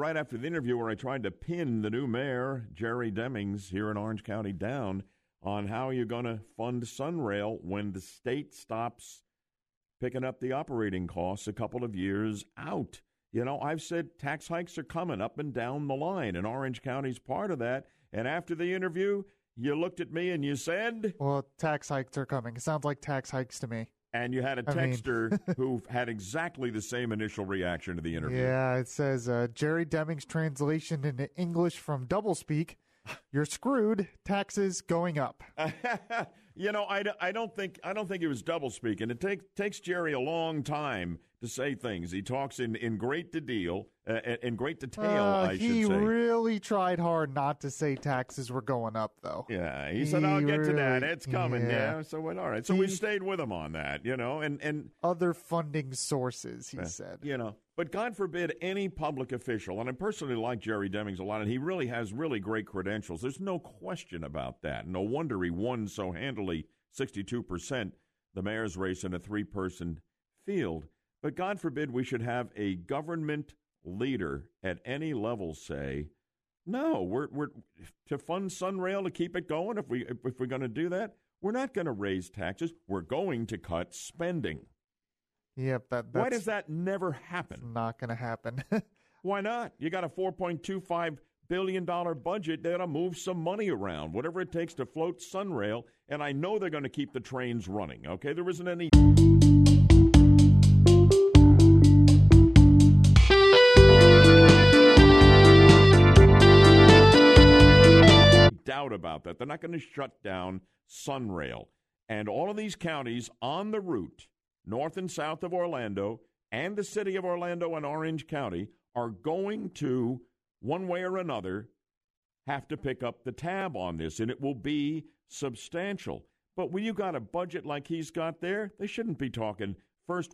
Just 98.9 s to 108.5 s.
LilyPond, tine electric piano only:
\new Staff \with { instrumentName = "Tine electric piano" } { \time 5/8 \key g \mixolydian \tempo 4 = 125 d'8 e'8 d'4 e'8 | d'4 r8 f'8 g'8 | d'8 e'8 d'4 e'8 | d'4 r4. |
g'8 f'8 e'4 d'8 | d'4 e'4 f'8 | g'8 f'8 e'4 d'8 | d'4 e'4 f'8 | }